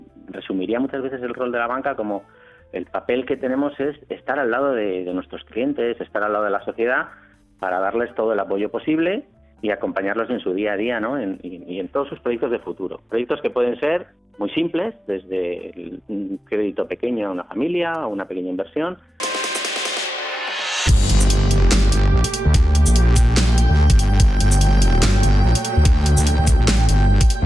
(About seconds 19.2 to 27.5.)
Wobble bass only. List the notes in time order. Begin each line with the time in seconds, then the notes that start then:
20.89 G1
21.10 G1
21.53 F#1
21.72 G1
21.92 G1
22.13 A#1
22.45 D2
22.86 A#1
23.69 D2
23.90 G1
24.20 G1
24.41 G1
25.03 G1
25.23 G1
25.44 A#1
25.76 D2
26.17 D2
26.38 D2
26.59 A1
26.68 A1
26.89 G1
27.42 D2